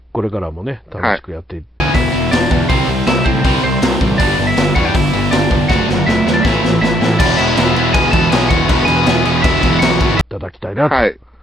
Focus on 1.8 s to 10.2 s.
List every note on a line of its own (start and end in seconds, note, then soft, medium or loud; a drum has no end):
1.80 1.93 E2 medium
1.80 1.93 B2 medium
1.80 1.92 E3 medium
1.80 1.94 E3 loud
1.80 1.93 B3 medium
1.80 1.93 E4 medium
1.80 1.93 G#4 medium
1.80 1.93 G#5 loud
1.94 2.08 E1 medium
1.94 2.12 E2 medium
1.94 2.12 B2 medium
1.94 2.11 E3 medium
1.94 2.31 E3 medium
1.94 2.11 B3 medium
1.94 2.30 E4 medium
1.94 2.33 E5 medium
1.94 kick loud
1.94 open hi-hat medium
2.12 2.26 E1 medium
2.12 2.30 E2 medium
2.12 2.30 B2 medium
2.12 2.29 E3 medium
2.12 2.30 B3 medium
2.31 2.45 E1 medium
2.31 2.49 E2 medium
2.31 2.49 B2 loud
2.31 2.49 E3 medium
2.31 2.50 E3 loud
2.31 2.49 B3 medium
2.31 2.67 D4 medium
2.31 2.66 D5 medium
2.31 snare loud
2.31 open hi-hat medium
2.50 2.67 E2 medium
2.50 2.64 E2 medium
2.50 2.68 B2 medium
2.50 2.68 E3 medium
2.50 2.69 E3 medium
2.50 2.68 B3 medium
2.50 kick medium
2.69 2.83 C2 loud
2.69 2.87 C3 medium
2.69 2.87 C3 loud
2.69 2.87 G3 medium
2.69 2.87 C4 medium
2.69 3.05 C4 medium
2.69 2.88 C4 loud
2.69 3.04 C5 medium
2.69 kick loud
2.69 open hi-hat medium
2.88 3.01 C2 medium
2.88 3.05 C3 medium
2.88 3.05 G3 medium
3.07 3.20 C2 medium
3.07 3.24 C3 medium
3.07 3.24 G3 medium
3.07 3.24 C4 loud
3.07 3.25 E4 medium
3.07 3.26 E5 medium
3.07 snare loud
3.07 open hi-hat medium
3.25 3.39 A2 medium
3.25 3.43 C3 medium
3.25 3.43 G3 medium
3.25 3.44 C4 loud
3.25 3.61 C4 medium
3.25 3.60 C5 medium
3.25 kick medium
3.44 3.58 C2 loud
3.44 3.62 C3 medium
3.44 3.63 C3 medium
3.44 3.62 G3 medium
3.44 3.63 G3 loud
3.44 3.63 C4 medium
3.44 3.63 C4 loud
3.44 kick loud
3.44 open hi-hat medium
3.63 3.77 C2 medium
3.63 3.80 C3 medium
3.63 3.81 C3 medium
3.63 3.80 G3 medium
3.63 3.81 G3 medium
3.63 3.99 C4 medium
3.63 3.98 C5 medium
3.82 3.95 C2 medium
3.82 3.99 C3 medium
3.82 3.99 G3 medium
3.82 4.00 C4 medium
3.82 snare loud
3.82 open hi-hat medium
4.01 4.14 A1 medium
4.01 4.18 C3 medium
4.01 4.18 G3 medium
4.01 4.19 C4 medium
4.01 kick medium
4.18 4.33 G1 loud
4.18 4.37 G2 medium
4.18 4.37 D3 loud
4.18 4.37 G3 medium
4.18 4.38 G3 medium
4.18 4.37 B3 loud
4.18 4.46 D4 medium
4.18 4.38 D4 loud
4.18 4.48 D5 medium
4.18 kick loud
4.18 open hi-hat medium
4.38 4.52 G1 loud
4.38 4.55 G2 medium
4.38 4.55 D3 medium
4.38 4.55 G3 medium
4.38 4.55 B3 medium
4.47 4.74 E4 medium
4.47 4.75 E5 medium
4.57 4.70 G1 loud
4.57 4.74 G2 medium
4.57 4.74 D3 medium
4.57 4.74 G3 medium
4.57 4.75 G3 loud
4.57 4.74 B3 medium
4.57 snare loud
4.57 open hi-hat medium
4.75 4.89 E2 loud
4.75 4.93 G2 medium
4.75 4.93 D3 loud
4.75 4.93 G3 medium
4.75 4.94 G3 loud
4.75 4.94 B3 medium
4.75 4.94 D4 medium
4.75 4.85 F#4 medium
4.75 4.85 F#5 medium
4.75 kick medium
4.85 4.95 G4 medium
4.85 4.94 G5 medium
4.94 5.08 G1 medium
4.94 5.12 G2 medium
4.94 5.12 D3 medium
4.94 5.11 G3 medium
4.94 5.31 G3 loud
4.94 5.12 B3 medium
4.94 5.30 E4 medium
4.94 5.33 E5 medium
4.94 kick loud
4.94 open hi-hat medium
5.13 5.26 G1 medium
5.13 5.30 G2 medium
5.13 5.30 D3 medium
5.13 5.30 G3 medium
5.13 5.30 B3 medium
5.31 5.45 G1 medium
5.31 5.49 G2 medium
5.31 5.50 D3 medium
5.31 5.49 G3 medium
5.31 5.50 G3 loud
5.31 5.49 B3 medium
5.31 5.67 D4 medium
5.31 5.70 D5 medium
5.31 snare loud
5.31 open hi-hat medium
5.51 5.64 F1 medium
5.51 5.68 G2 medium
5.51 5.67 D3 medium
5.51 5.68 G3 medium
5.51 5.69 G3 loud
5.51 5.68 B3 medium
5.51 kick medium
5.68 5.83 F#1 loud
5.68 5.87 D3 medium
5.68 5.87 F#3 medium
5.68 5.87 A3 medium
5.68 5.88 A3 loud
5.68 5.87 D4 medium
5.68 5.88 D4 loud
5.68 6.04 F#4 medium
5.68 6.06 F#5 medium
5.68 kick loud
5.68 snare medium
5.88 6.02 F#1 medium
5.88 6.05 D3 medium
5.88 6.06 F#3 medium
5.88 6.05 A3 medium
5.88 6.06 A3 medium
5.88 snare medium
6.06 6.20 F#1 loud
6.06 6.24 D3 medium
6.06 6.24 F#3 medium
6.06 6.24 A3 medium
6.06 6.26 D4 loud
6.06 6.33 E4 medium
6.06 6.36 E5 medium
6.06 snare medium
6.26 6.39 E2 medium
6.26 6.43 D3 medium
6.26 6.43 F#3 medium
6.26 6.43 A3 medium
6.26 6.44 A3 medium
6.26 6.44 D4 medium
6.26 snare medium
6.34 6.43 D4 medium
6.34 6.44 D5 medium
6.43 6.58 A1 loud
6.43 6.63 A2 medium
6.43 6.63 E3 medium
6.43 6.63 A3 medium
6.43 6.81 E4 medium
6.43 6.80 E5 medium
6.43 kick loud
6.43 snare loud
6.63 6.76 A1 medium
6.63 6.80 A2 medium
6.63 6.81 A2 medium
6.63 6.81 E3 medium
6.63 snare medium
6.81 6.95 A1 medium
6.81 6.99 A2 medium
6.81 6.99 E3 medium
6.81 7.01 A3 loud
6.81 7.17 E4 medium
6.81 7.20 E5 medium
6.81 snare loud
7.00 7.14 A2 medium
7.00 7.18 A2 medium
7.00 7.18 E3 medium
7.00 7.19 A3 medium
7.00 snare medium
7.19 7.37 E1 loud
7.19 7.37 E2 medium
7.19 7.37 B2 loud
7.19 7.38 E3 medium
7.19 7.38 E3 loud
7.19 7.38 G#3 loud
7.19 7.39 B3 loud
7.19 7.37 D4 medium
7.19 7.39 E4 loud
7.19 7.39 D5 medium
7.19 kick loud
7.19 crash loud
7.37 7.55 E1 medium
7.37 7.56 E2 medium
7.37 7.56 B2 loud
7.37 7.57 E3 loud
7.37 7.57 E3 medium
7.37 7.57 G#3 loud
7.37 7.58 B3 loud
7.37 7.91 E4 medium
7.37 7.58 E4 loud
7.37 7.96 E5 medium
7.37 crash medium
7.57 7.74 E1 loud
7.57 7.75 E2 medium
7.57 7.75 B2 loud
7.57 7.76 E3 medium
7.57 7.76 G#3 loud
7.57 7.76 B3 medium
7.57 7.77 E4 loud
7.57 snare loud
7.57 crash medium
7.76 7.93 E1 medium
7.76 7.94 E2 medium
7.76 7.94 B2 loud
7.76 7.94 E3 medium
7.76 7.95 E3 loud
7.76 7.94 G#3 medium
7.76 7.94 B3 medium
7.76 7.95 E4 medium
7.76 crash medium
7.94 8.12 E1 medium
7.94 8.12 E2 medium
7.94 8.12 B2 medium
7.94 8.13 E3 medium
7.94 8.14 E3 medium
7.94 8.12 G#3 medium
7.94 8.13 B3 loud
7.94 8.14 E4 medium
7.94 8.12 G#4 medium
7.94 8.11 G#5 medium
7.94 kick loud
7.94 crash medium
8.11 8.30 E1 loud
8.11 8.32 E2 loud
8.11 8.32 B2 loud
8.11 8.31 E3 medium
8.11 8.33 E3 loud
8.11 8.31 G#3 loud
8.11 8.31 B3 loud
8.11 8.32 E4 loud
8.11 8.31 A4 medium
8.11 8.30 A5 loud
8.11 kick loud
8.11 crash medium
8.30 8.49 B1 medium
8.30 8.50 E2 loud
8.30 8.50 B2 loud
8.30 8.50 E3 medium
8.30 8.51 E3 loud
8.30 8.49 G#3 medium
8.30 8.50 B3 medium
8.30 8.51 E4 loud
8.30 8.49 G#4 medium
8.30 8.50 G#5 loud
8.30 snare loud
8.30 crash medium
8.49 8.67 E1 medium
8.49 8.68 E2 medium
8.49 8.69 B2 medium
8.49 8.68 E3 medium
8.49 8.69 E3 loud
8.49 8.68 G#3 medium
8.49 8.69 B3 medium
8.49 8.70 E4 medium
8.49 8.85 F#4 medium
8.49 8.88 F#5 loud
8.49 kick medium
8.49 crash medium
8.69 8.86 E1 loud
8.69 8.87 E2 medium
8.69 8.88 B2 medium
8.69 8.88 E3 loud
8.69 8.89 E3 loud
8.69 8.88 G#3 loud
8.69 8.88 B3 loud
8.69 8.89 E4 loud
8.69 kick loud
8.69 crash medium
8.85 9.05 E1 medium
8.85 9.06 E2 loud
8.85 9.06 B2 medium
8.85 9.06 E3 medium
8.85 9.06 G#3 medium
8.85 9.40 G#4 medium
8.85 9.44 G#5 loud
8.85 crash medium
8.89 9.07 E3 loud
8.89 9.06 B3 loud
8.89 9.08 E4 loud
9.06 9.23 E1 loud
9.06 9.24 E2 medium
9.06 9.24 B2 medium
9.06 9.24 E3 medium
9.06 9.26 E3 loud
9.06 9.24 G#3 medium
9.06 9.25 B3 medium
9.06 9.26 E4 medium
9.06 snare loud
9.06 crash medium
9.25 9.42 E1 medium
9.25 9.42 E2 loud
9.25 9.43 B2 loud
9.25 9.43 E3 medium
9.25 9.44 E3 loud
9.25 9.43 G#3 loud
9.25 9.44 B3 medium
9.25 9.45 E4 medium
9.25 crash medium
9.42 9.61 E1 loud
9.42 9.62 E2 medium
9.42 9.62 B2 medium
9.42 9.62 E3 medium
9.42 9.64 E3 loud
9.42 9.61 G#3 medium
9.42 9.62 B3 medium
9.42 9.79 E4 medium
9.42 9.64 E4 medium
9.42 9.79 E5 medium
9.42 kick loud
9.42 crash medium
9.62 9.80 E1 medium
9.62 9.81 E2 loud
9.62 9.81 B2 loud
9.62 9.80 E3 medium
9.62 9.82 E3 loud
9.62 9.80 G#3 loud
9.62 9.81 B3 medium
9.62 9.82 E4 loud
9.62 kick medium
9.62 crash medium
9.79 9.99 B1 medium
9.79 10.00 E2 medium
9.79 10.00 B2 medium
9.79 10.00 E3 medium
9.79 10.01 E3 loud
9.79 10.00 G#3 loud
9.79 10.01 B3 medium
9.79 10.02 E4 medium
9.79 10.17 F#4 medium
9.79 10.17 F#5 medium
9.79 snare loud
9.79 crash medium
10.01 10.18 G#1 medium
10.01 10.18 E2 medium
10.01 10.18 B2 loud
10.01 10.19 E3 medium
10.01 10.20 E3 medium
10.01 10.19 G#3 medium
10.01 10.19 B3 loud
10.01 10.20 E4 loud
10.01 kick loud
10.01 crash medium
10.17 10.21 A2 loud
10.17 10.21 E5 loud